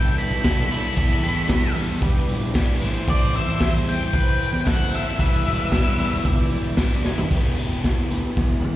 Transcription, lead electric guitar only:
Already playing: G5
0.18 B5
0.71 B5
3.10 D5
3.36 E5
3.62 E5
3.89 G5
4.67 F#5
4.95 E5

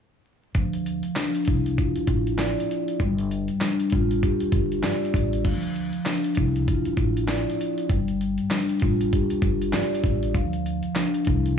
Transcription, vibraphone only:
0.55 F3
1.16 D4
1.46 E4
1.77 F4
2.38 D5
3.00 G3
3.61 D4
3.92 F4
4.23 G4
4.83 D5
5.45 F3
6.06 D4
6.36 E4
6.67 F4
7.28 D5
7.90 G3
8.51 D4
8.82 F4
9.13 G4
9.73 D5
10.35 F3
10.96 D4
11.26 E4

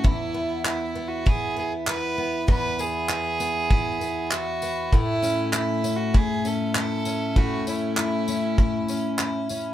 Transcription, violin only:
0.06 E4
0.67 E4
1.08 F#4
1.28 G#4
1.59 G#4
1.89 B4
2.50 B4
2.80 G#4
4.33 F#4
4.94 E4
5.55 E4
5.96 F#4
6.17 G#4
6.47 A4
6.78 A4
7.38 F#4
7.68 E4

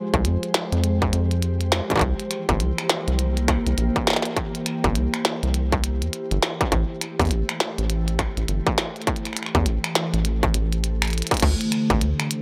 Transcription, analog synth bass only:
0.14 C2
0.25 F2
0.72 F2
1.13 F2
2.01 C2
2.49 G1
2.60 C2
3.08 C2
3.67 C2
3.78 A#1
4.84 G1
4.95 C2
5.43 C2
6.02 E2
6.31 G1
6.72 A1
7.19 E2
7.31 A1
7.78 A1
8.37 A1
8.48 G1
9.55 E2
9.66 A1
10.14 A1
10.54 A1
11.42 D2
11.90 A1
12.01 D2

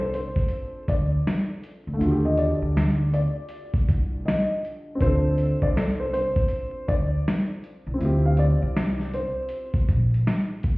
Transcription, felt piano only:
0.00 C5
0.14 C5
0.89 D5
2.25 D#5
2.38 D5
3.13 D5
4.25 D#5
5.01 C5
5.62 D5
5.76 A4
6.00 C5
6.13 C5
6.88 D5
8.26 F5
8.39 D5
9.14 C5

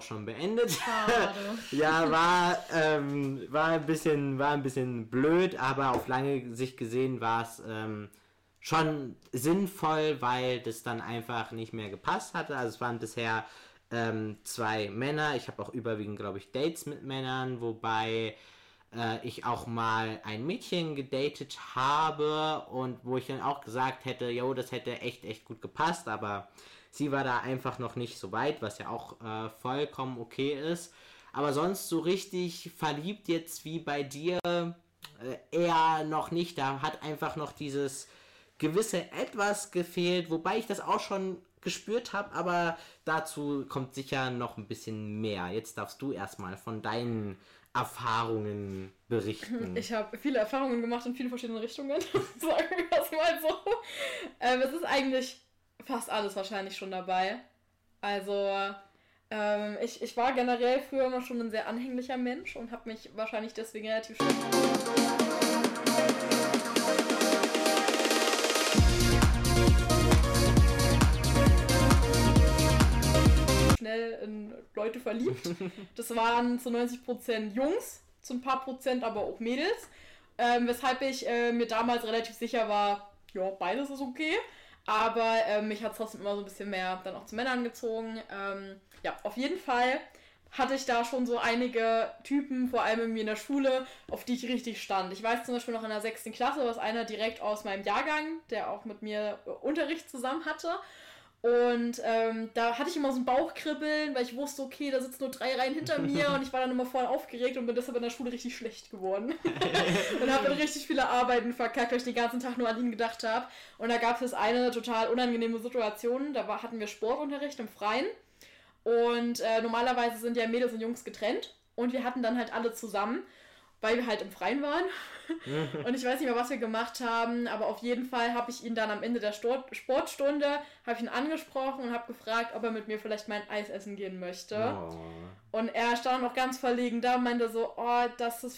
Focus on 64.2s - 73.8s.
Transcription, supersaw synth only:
64.20 C#4 F4 A#4 C#5
64.52 C4 C#4 F4 C5
64.86 A#3 C#4 F4 A#4
65.20 D#4 A#4 C5 D#5
65.98 D#4 A#4 C5 D#5
66.09 D#4
66.87 D#4 A#4 C5 D#5
66.99 D#4 A#4 C5 D#5
67.43 D#4 A#4 C5 D#5
67.88 D#4 A#4 C5 D#5
68.11 D#4 A#4 C5 D#5
68.33 D#4 A#4 C5 D#5
68.55 D#4 A#4 C5 D#5
68.78 F4 A#4 C#5 F5
69.56 F4 A#4 C#5 F5
69.90 D#4 F4 A#4 D#5
70.23 C#4 F4 A#4 C#5
70.57 C#4 F4 A#4 C#5
71.35 C#4 F4 A#4 C#5
71.69 C4 C#4 F4 C5
72.02 A#3 C#4 F4 A#4
72.36 D#4 A#4 C5 D#5
73.14 D#4 A#4 C5 D#5
73.48 C4 D#4 G4 C5

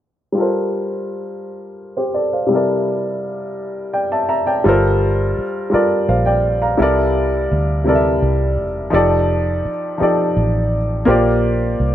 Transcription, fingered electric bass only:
4.66 G1
5.39 muted fingered electric bass stroke
5.74 muted fingered electric bass stroke
6.09 A#1
6.80 C2
7.52 D2
8.22 C2
8.58 E1
8.94 F1
9.65 muted fingered electric bass stroke
10.02 muted fingered electric bass stroke
10.37 A1
11.08 A#1
11.80 C2

